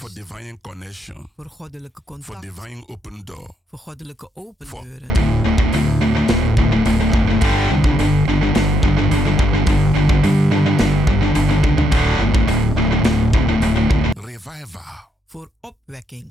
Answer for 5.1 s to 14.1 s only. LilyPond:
<<
  \new Staff \with { instrumentName = "Distorted electric guitar" } { \clef bass \time 4/4 \key g \dorian \tempo 4 = 106 <d, a,>8 <d, a,>16 <d, a,>16 <d, a,>8 <d, a,>16 <d, a,>16 <d, a,>8 <d, a,>16 <d, a,>16 <d, a,>16 <d, a,>16 <d, a,>16 <d, a,>16 | <g, d g>8 <g, d>16 <g, d>16 <g, d>8 <g, d>16 <g, d>16 <g, d>8 <g, d>16 <g, d>16 <g, d>16 <g, d>16 <g, d>16 <g, d>16 | <g, d>8 <g, d>16 <g, d>16 <g, d>8 <g, d>16 <g, d>16 <g, d>8 <g, d>16 <g, d>16 <g, d>16 <g, d>16 <g, d>16 <g, d>16 | <d, a, d>8 <d, a,>16 <d, a,>16 <d, a,>8 <d, a,>16 <d, a,>16 <d, a,>8 <d, a,>16 <d, a,>16 <d, a,>16 <d, a,>16 <d, a,>16 <d, a,>16 | }
  \new Staff \with { instrumentName = "Distorted electric guitar" } { \clef bass \time 4/4 \key g \dorian <d, a,>8 <d, a,>16 <d, a,>16 <d, a,>8 <d, a,>16 <d, a,>16 <d, a,>8 <d, a,>16 <d, a,>16 <d, a,>16 <d, a,>16 <d, a,>16 <d, a,>16 | <g, d g>8 <g, d>16 <g, d>16 <g, d>8 <g, d>16 <g, d>16 <g, d>8 <g, d>16 <g, d>16 <g, d>16 <g, d>16 <g, d>16 <g, d>16 | <g, d>8 <g, d>16 <g, d>16 <g, d>8 <g, d>16 <g, d>16 <g, d>8 <g, d>16 <g, d>16 <g, d>16 <g, d>16 <g, d>16 <g, d>16 | <d, a, d>8 <d, a,>16 <d, a,>16 <d, a,>8 <d, a,>16 <d, a,>16 <d, a,>8 <d, a,>16 <d, a,>16 <d, a,>16 <d, a,>16 <d, a,>16 <d, a,>16 | }
  \new Staff \with { instrumentName = "Fingered electric bass" } { \clef bass \time 4/4 \key g \dorian d,,8 d,,8 d,4 d,,8 d,,8 d,,8 fis,,8 | g,,8 c,8 g,,8 g,,8 g,,8 g,,8 g,,8 g,,8 | g,,8 g,,8 g,4 g,,8 g,,8 g,,8 cis,8 | d,,8 g,,8 d,,8 d,,8 d,,8 d,,8 d,,8 d,,8 | }
  \new DrumStaff \with { instrumentName = "Drums" } \drummode { \time 4/4 <hho bd>8. bd16 hho4 <hho sn>8 bd8 hho8 bd8 | <hho bd>8. bd16 hho4 <hho sn>8 bd8 hho8 bd8 | <hho bd>8. bd16 hho4 <hho sn>8 bd8 hho8 bd16 tomfh16 | <hho bd>8. bd16 hho4 <hho sn>8 bd8 hho8 bd8 | }
>>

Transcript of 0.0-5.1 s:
For divine connection. Voor goddelijke contact. For divine open door. Voor goddelijke open deuren.